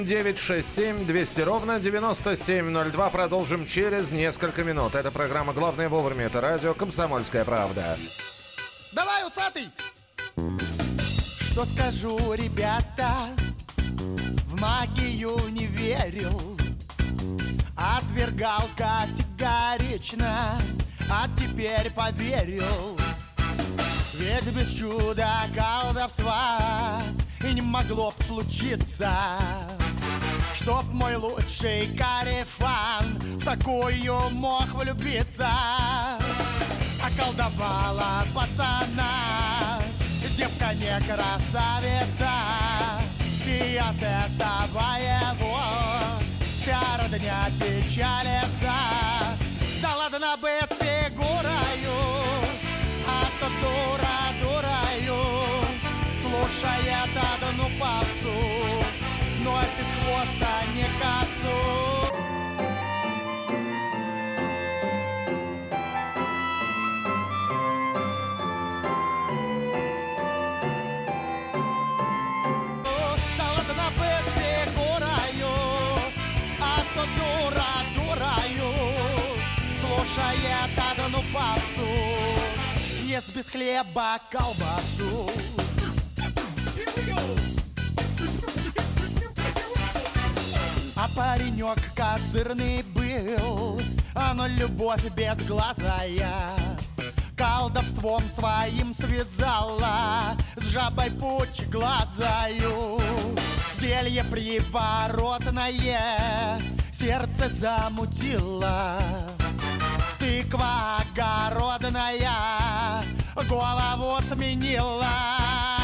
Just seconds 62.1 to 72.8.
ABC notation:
X:1
M:4/4
L:1/16
Q:1/4=67
K:F
V:1 name="Recorder"
a2 g b a c' a b a6- a z | [K:C] g a b2 c' e' c' d' c'2 d'4 c'2 | b2 a6 g2 c'4- c' z |]
V:2 name="Violin"
d8 c8 | [K:C] e8 c4 A2 G2 | B4 d2 B2 c4 A2 G2 |]
V:3 name="Harpsichord"
z2 [CFc]4 [CFc]2 z2 [CFc]4 [CFc]2 | [K:C] z2 [CGe]4 [CGe]2 z2 [CGe]4 [CGe]2 | z2 [B,Ff]4 [B,Ff]2 z2 [CGc]4 [CGc]2 |]
V:4 name="Harpsichord" clef=bass
F,,2 G,,2 A,,2 B,,2 A,,2 F,,2 G,,2 F,,2 | [K:C] E,,2 F,,2 A,,2 G,,2 C,2 G,,2 F,,2 E,,2 | D,,2 E,,2 F,,2 D,,2 E,,2 D,,2 C,,2 D,,2 |]
V:5 name="Cello" clef=bass
F,,2 G,,2 A,,2 B,,2 A,,2 F,,2 G,,2 F,,2 | [K:C] E,,2 F,,2 A,,2 G,,2 C,2 G,,2 F,,2 E,,2 | D,,2 E,,2 F,,2 D,,2 E,,2 D,,2 C,,2 D,,2 |]